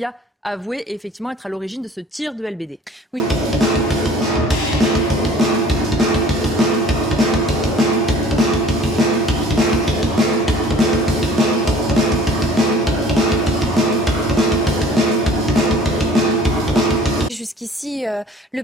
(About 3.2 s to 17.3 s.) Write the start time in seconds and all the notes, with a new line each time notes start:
3.30 kick, open hi-hat
3.45 open hi-hat
3.53 kick
3.61 snare, open hi-hat
3.76 kick, open hi-hat
3.91 kick, open hi-hat
4.06 kick, open hi-hat
4.21 snare
4.36 floor tom
4.50 kick, open hi-hat, crash
4.65 open hi-hat
4.73 kick
4.80 snare, open hi-hat
4.95 kick, open hi-hat
5.10 kick, open hi-hat
5.25 kick, open hi-hat
5.40 snare, open hi-hat
5.55 open hi-hat
5.70 kick, open hi-hat
5.85 open hi-hat
5.92 kick
6.00 snare, open hi-hat
6.14 kick, open hi-hat
6.29 kick, open hi-hat
6.44 kick, open hi-hat
6.59 snare, open hi-hat
6.74 open hi-hat
6.89 kick, open hi-hat
7.04 open hi-hat
7.11 kick
7.19 snare, open hi-hat
7.33 kick, open hi-hat
7.48 kick, open hi-hat
7.64 kick, open hi-hat
7.78 snare, open hi-hat
7.93 open hi-hat
8.08 kick, open hi-hat
8.23 open hi-hat
8.31 kick
8.38 snare, open hi-hat
8.53 kick, open hi-hat
8.68 kick, open hi-hat
8.83 kick, open hi-hat
8.98 snare, open hi-hat
9.14 open hi-hat
9.28 kick, open hi-hat
9.43 open hi-hat
9.51 kick
9.58 snare, open hi-hat
9.73 kick, open hi-hat
9.87 kick, open hi-hat
10.03 kick, open hi-hat
10.18 snare, open hi-hat
10.33 open hi-hat
10.48 kick, open hi-hat
10.63 open hi-hat
10.71 kick
10.79 snare, open hi-hat
10.93 kick, open hi-hat
11.08 kick, open hi-hat
11.23 kick, open hi-hat
11.38 snare, open hi-hat
11.53 open hi-hat
11.67 kick, open hi-hat
11.82 open hi-hat
11.90 kick
11.96 snare, open hi-hat
12.12 kick, open hi-hat
12.27 kick, open hi-hat
12.42 kick, open hi-hat
12.57 snare, open hi-hat
12.72 open hi-hat
12.87 kick, open hi-hat
13.02 open hi-hat
13.10 kick
13.16 snare, open hi-hat
13.32 kick, open hi-hat
13.46 kick, open hi-hat
13.61 kick, open hi-hat
13.77 snare, open hi-hat
13.92 open hi-hat
14.07 kick, open hi-hat
14.22 open hi-hat
14.30 kick
14.37 snare, open hi-hat
14.52 kick, open hi-hat
14.67 kick, open hi-hat
14.82 kick, open hi-hat
14.97 snare, open hi-hat
15.12 open hi-hat
15.26 kick, open hi-hat
15.41 open hi-hat
15.48 kick
15.56 snare, open hi-hat
15.71 kick, open hi-hat
15.86 kick, open hi-hat
16.00 kick, open hi-hat
16.15 snare, open hi-hat
16.31 open hi-hat
16.45 kick, open hi-hat
16.60 open hi-hat
16.68 kick
16.76 snare, open hi-hat
16.91 kick, open hi-hat
17.06 kick, open hi-hat
17.21 kick, open hi-hat